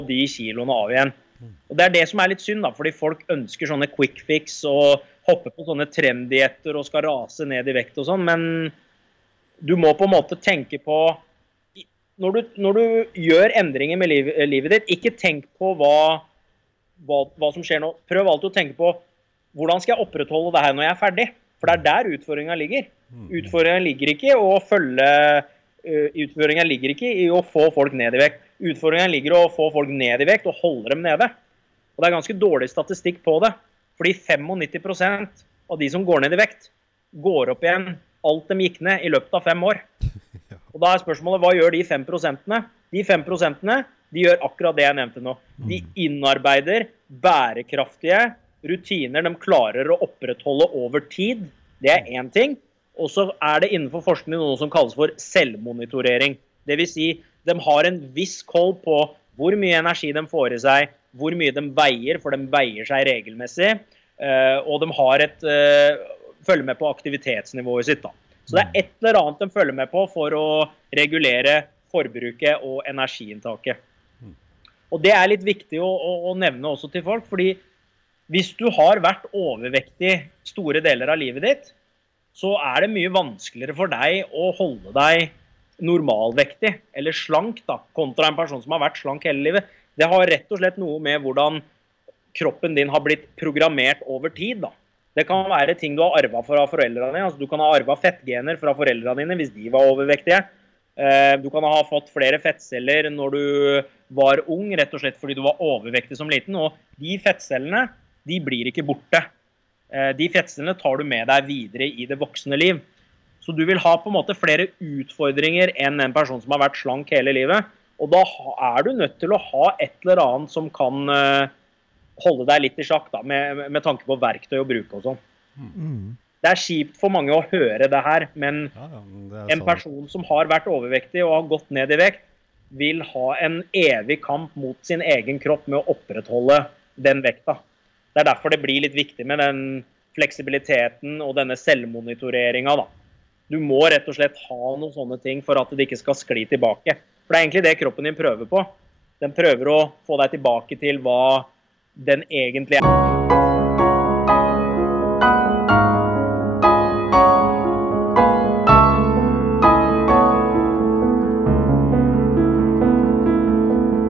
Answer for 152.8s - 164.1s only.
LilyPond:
<<
  \new Staff \with { instrumentName = "Grand piano" } { \time 12/8 \key des \mixolydian \tempo 4. = 43 <des'' ges'' bes'' des'''>8 <ces'' f'' aes'' ces'''>8 <des'' ges'' bes'' des'''>8 <ees'' aes'' ces''' ees'''>4 <ges'' ces''' ees''' ges'''>8 <f'' bes'' des''' f'''>4 <ees'' aes'' ces''' ees'''>8 <des'' ges'' bes'' des'''>4 <ces'' f'' aes'' ces'''>8 | <e'' a'' cis''' e'''>4 <ees'' aes'' b'' ees'''>8 <cis'' ges'' a'' cis'''>1 r8 | }
  \new Staff \with { instrumentName = "Grand piano" } { \time 12/8 \key des \mixolydian des,16 aes16 des'16 aes16 f'16 aes16 des'16 aes16 f'16 aes16 bes16 aes16 aes,16 aes16 des'16 aes16 f'16 aes16 des'16 aes16 f'16 aes16 bes16 aes16 | cis,16 a16 b16 a16 e'16 a16 b16 a16 e'16 a16 b16 a16 cis,16 cis16 b16 a16 e'16 a16 b16 a16 e'16 a16 b16 a16 | }
>>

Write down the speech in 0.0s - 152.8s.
de kiloene av igjen. Og Det er det som er litt synd, da, fordi folk ønsker sånne quick fix og hopper på sånne trenddietter og skal rase ned i vekt og sånn, men du må på en måte tenke på når du, når du gjør endringer med liv, livet ditt, ikke tenk på hva hva, hva, som skjer nå. Prøv alltid å tenke på hvordan skal jeg opprettholde det her når jeg er ferdig. For det er der utfordringa ligger. Mm. Utfordringa ligger ikke i å følge uh, Utfordringa ligger ikke i å få folk ned i vekt. Utfordringa ligger i å få folk ned i vekt og holde dem nede. Og det er ganske dårlig statistikk på det. Fordi 95% av de som går ned i vekt, går opp igjen alt de gikk ned i løpet av fem år. Og Da er spørsmålet hva gjør de 5 prosentene? De 5 prosentene de gjør akkurat det jeg nevnte nå. De mm. innarbeider bærekraftige rutiner de klarer å opprettholde over tid. Det er én ting. Og så er det innenfor forskning noe som kalles for selvmonitorering. Dvs. Si, de har en viss koll på hvor mye energi de får i seg, hvor mye de veier, for de veier seg regelmessig. Eh, og de har et, eh, følger med på aktivitetsnivået sitt. da. Så det er et eller annet de følger med på for å regulere forbruket og energiinntaket. Og Det er litt viktig å, å, å, nevne også til folk. fordi hvis du har vært overvektig store deler av livet ditt, så er det mye vanskeligere for deg å holde deg normalvektig eller slank da, kontra en person som har vært slank hele livet. Det har rett og slett noe med hvordan kroppen din har blitt programmert over tid. da. Det kan være ting du har arva fra foreldrene dine. Altså, du kan ha arva fettgener fra foreldrene dine hvis de var overvektige. Eh, du kan ha fått flere fettceller når du var ung, rett og slett fordi du var overvektig som liten. Og de fettcellene de blir ikke borte. Eh, de fettcellene tar du med deg videre i det voksne liv. Så du vil ha på en måte flere utfordringer enn en person som har vært slank hele livet. Og da er du nødt til å ha et eller annet som kan, eh, holde deg litt i sjakk da, med, med tanke på verktøy å bruke og sånn. Mm. Det er kjipt for mange å høre det her, men Ja, ja, men en person som har vært overvektig og har gått ned i vekt, vil ha en evig kamp mot sin egen kropp med å opprettholde den vekta. Det er derfor det blir litt viktig med den fleksibiliteten og denne selvmonitoreringa. Du må rett og slett ha noen sånne ting for at det ikke skal skli tilbake. For det er egentlig det kroppen din prøver på. Den prøver å få deg tilbake til hva den egentlig